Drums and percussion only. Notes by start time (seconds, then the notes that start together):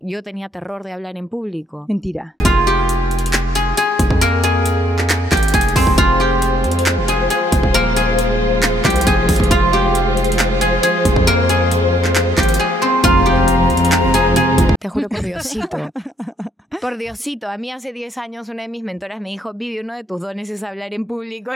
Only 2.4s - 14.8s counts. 2.45 kick, closed hi-hat
2.89 closed hi-hat
3.11 closed hi-hat
3.19 closed hi-hat
3.26 closed hi-hat
3.33 clap, closed hi-hat
3.55 closed hi-hat
3.77 closed hi-hat
3.99 kick, closed hi-hat
4.10 kick
4.21 closed hi-hat
4.44 closed hi-hat
4.66 closed hi-hat
4.99 clap
5.10 clap, closed hi-hat
5.32 kick, clap, closed hi-hat
5.37 closed hi-hat
5.43 closed hi-hat
5.48 closed hi-hat
5.54 kick, closed hi-hat
5.61 closed hi-hat
5.69 closed hi-hat
5.76 kick, open hi-hat
5.87 kick
5.98 kick, closed hi-hat
6.42 closed hi-hat
6.64 closed hi-hat
6.71 closed hi-hat
6.79 closed hi-hat
6.86 clap, closed hi-hat
7.08 closed hi-hat
7.30 closed hi-hat
7.52 kick, closed hi-hat
7.63 kick
7.74 closed hi-hat
7.97 closed hi-hat
8.19 closed hi-hat
8.63 clap, closed hi-hat
8.85 kick, clap, closed hi-hat
8.90 closed hi-hat
8.96 closed hi-hat
9.01 closed hi-hat
9.07 kick, closed hi-hat
9.29 kick, closed hi-hat, open hi-hat
9.36 kick, closed hi-hat
9.44 closed hi-hat
9.51 kick, closed hi-hat
9.95 closed hi-hat
10.17 closed hi-hat
10.24 closed hi-hat
10.32 closed hi-hat
10.39 clap, closed hi-hat
10.61 closed hi-hat
10.83 closed hi-hat
11.05 kick, closed hi-hat
11.16 kick
11.27 closed hi-hat
11.49 closed hi-hat
11.71 closed hi-hat
12.04 clap
12.16 clap, closed hi-hat
12.38 kick, clap, closed hi-hat
12.43 closed hi-hat
12.49 closed hi-hat
12.54 closed hi-hat
13.04 kick, closed hi-hat
13.48 closed hi-hat
13.70 closed hi-hat
13.77 closed hi-hat
13.85 closed hi-hat
13.92 clap, closed hi-hat
14.14 closed hi-hat
14.36 closed hi-hat
14.58 kick, closed hi-hat
14.69 kick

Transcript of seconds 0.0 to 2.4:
Yo tenía terror de hablar en público. Mentira.